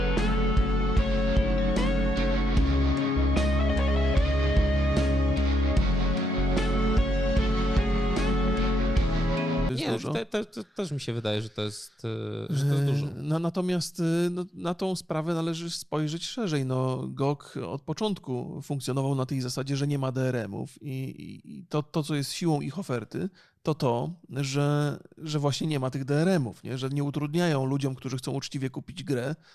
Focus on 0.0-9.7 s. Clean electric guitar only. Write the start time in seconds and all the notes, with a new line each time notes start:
Already playing: F#3 C#4
0.18 A3
0.57 C#4
0.98 A3
1.38 E4
1.58 F#4
1.77 C#4
2.18 A3
2.57 C#3
2.97 C#4
3.38 G#3
3.77 C#4
4.18 G#3
4.57 D#4
4.97 C#4
5.37 G#3
5.77 F#3
6.17 C#4
6.57 A3
6.97 C#4
7.37 A3
7.77 F#4
8.17 C#4
8.57 A3
8.97 E3
9.37 C#4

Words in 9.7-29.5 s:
jest nie, dużo. Nie, to, to, też mi się wydaje, że to jest, e, że to jest dużo. No, natomiast e, no, na tą sprawę należy spojrzeć szerzej. No, GOG od początku funkcjonował na tej zasadzie, że nie ma DRM-ów i, i to, to, co jest siłą ich oferty, to to, że, że właśnie nie ma tych DRM-ów, nie? że nie utrudniają ludziom, którzy chcą uczciwie kupić grę,